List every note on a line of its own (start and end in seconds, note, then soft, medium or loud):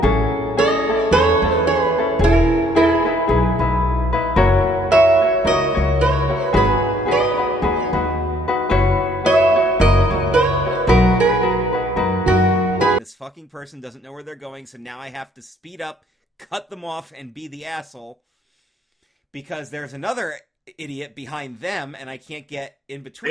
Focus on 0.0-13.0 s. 0.02 0.23 A1 loud
0.02 0.57 C#4 medium
0.02 0.59 E4 medium
0.02 0.57 G#4 medium
0.02 0.58 A4 medium
0.57 0.89 C#4 medium
0.57 0.89 E4 medium
0.57 0.89 G#4 medium
0.57 0.88 A4 medium
0.57 1.09 A4 medium
0.57 1.12 D#5 medium
0.89 1.12 C#4 soft
0.89 1.13 E4 soft
0.89 1.12 A4 medium
1.11 1.32 E2 medium
1.11 1.43 C#4 medium
1.11 1.44 E4 medium
1.11 1.43 G#4 medium
1.11 1.63 A4 medium
1.11 1.42 A4 medium
1.11 1.56 C#5 loud
1.42 1.93 E2 medium
1.42 1.98 C#4 soft
1.42 1.99 E4 soft
1.42 1.97 A4 soft
1.56 1.67 B4 loud
1.67 2.17 G#4 medium
1.67 2.22 B4 medium
1.98 2.22 C#4 soft
1.98 2.21 E4 soft
1.98 2.21 A4 medium
2.19 2.40 E1 loud
2.19 2.76 E4 medium
2.19 2.74 G#4 medium
2.24 2.73 E4 medium
2.24 2.78 A#4 medium
2.75 3.06 D#4 medium
2.75 3.05 E4 medium
2.75 3.80 E4 medium
2.75 3.06 G#4 medium
2.75 3.80 G#4 medium
2.75 3.04 B4 medium
3.05 3.28 D#4 soft
3.05 3.29 E4 medium
3.05 3.29 B4 medium
3.28 3.49 B1 medium
3.28 3.60 D#4 medium
3.28 3.59 E4 medium
3.28 3.59 G#4 medium
3.28 3.59 B4 medium
3.59 4.10 B1 medium
3.59 4.13 D#4 soft
3.59 4.13 E4 soft
3.59 4.11 B4 medium
4.13 4.37 D#4 soft
4.13 4.36 E4 soft
4.13 4.37 B4 medium
4.36 4.57 F#1 loud
4.36 4.90 E4 medium
4.36 4.92 F#4 medium
4.36 4.90 A#4 medium
4.36 4.91 C#5 medium
4.91 5.22 E4 medium
4.91 5.22 F#4 medium
4.91 5.21 A#4 medium
4.91 5.42 C#5 medium
4.91 5.20 C#5 medium
4.91 5.47 E5 loud
5.22 5.44 E4 soft
5.22 5.45 F#4 soft
5.22 5.44 C#5 soft
5.45 5.65 C#2 medium
5.45 5.76 E4 medium
5.45 5.75 F#4 medium
5.45 5.74 A#4 medium
5.45 5.97 A#4 medium
5.45 5.73 C#5 medium
5.45 6.01 D#5 loud
5.75 6.27 C#2 medium
5.75 6.29 E4 soft
5.75 6.29 F#4 soft
5.75 6.27 C#5 medium
6.01 6.51 A#4 medium
6.01 6.45 C#5 medium
6.28 6.53 E4 soft
6.28 6.53 F#4 medium
6.28 6.52 C#5 medium
6.45 6.56 B4 medium
6.53 6.74 G#1 loud
6.53 7.06 D#4 medium
6.53 7.07 F#4 medium
6.53 7.05 G#4 medium
6.53 7.06 G#4 medium
6.53 7.08 B4 medium
6.57 7.10 B4 medium
7.06 7.39 D#4 medium
7.06 7.38 F#4 medium
7.06 7.38 G#4 medium
7.06 7.36 B4 medium
7.11 8.14 B4 medium
7.11 7.83 D#5 medium
7.37 7.61 D#4 soft
7.37 7.62 F#4 soft
7.37 7.61 B4 soft
7.62 7.82 D#2 medium
7.62 7.93 D#4 medium
7.62 7.93 F#4 medium
7.62 7.93 G#4 medium
7.62 7.92 B4 medium
7.83 8.15 C#5 medium
7.93 8.43 D#2 medium
7.93 8.48 D#4 soft
7.93 8.48 F#4 medium
7.93 8.47 B4 medium
8.48 8.70 D#4 medium
8.48 8.70 F#4 medium
8.48 8.68 B4 medium
8.70 8.91 F#1 medium
8.70 9.24 E4 medium
8.70 9.25 F#4 medium
8.70 9.24 B4 medium
8.70 9.25 C#5 medium
9.25 9.56 E4 medium
9.25 9.55 F#4 medium
9.25 9.55 B4 medium
9.25 9.54 C#5 medium
9.25 9.76 C#5 medium
9.25 9.81 E5 loud
9.55 9.78 E4 soft
9.55 9.79 F#4 medium
9.55 9.79 C#5 medium
9.79 10.00 F#1 medium
9.79 10.10 E4 medium
9.79 10.10 F#4 medium
9.79 10.10 A#4 medium
9.79 10.31 A#4 medium
9.79 10.09 C#5 medium
9.79 10.33 D#5 loud
10.10 10.61 C#2 medium
10.10 10.66 E4 soft
10.10 10.66 F#4 soft
10.10 10.63 C#5 medium
10.34 10.84 A#4 medium
10.34 10.78 C#5 medium
10.65 10.89 E4 soft
10.65 10.88 F#4 soft
10.65 10.87 C#5 medium
10.78 10.89 B4 medium
10.87 11.07 B1 loud
10.87 11.43 D#4 medium
10.87 11.43 F#4 medium
10.87 11.17 F#4 medium
10.87 11.40 A#4 medium
10.87 11.17 A#4 medium
10.87 11.43 B4 medium
11.20 12.23 G#4 medium
11.20 12.23 B4 medium
11.42 11.73 D#4 medium
11.42 11.73 F#4 medium
11.42 11.73 A#4 medium
11.42 11.71 B4 medium
11.73 11.96 D#4 soft
11.73 11.96 F#4 soft
11.73 11.96 B4 soft
11.96 12.16 F#2 medium
11.96 12.27 D#4 medium
11.96 12.27 F#4 medium
11.96 12.27 A#4 medium
11.96 12.28 B4 medium
12.27 12.77 F#2 medium
12.27 12.82 D#4 soft
12.27 12.77 F#4 medium
12.27 12.81 F#4 soft
12.27 12.80 A#4 medium
12.81 12.98 D#4 soft
12.81 12.98 F#4 medium
12.81 12.98 G#4 medium
12.81 12.98 B4 medium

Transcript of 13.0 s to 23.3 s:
this fucking person doesn't know where they're going, so now I have to speed up, cut them off, and be the asshole because there's another idiot behind them, and I can't get in between.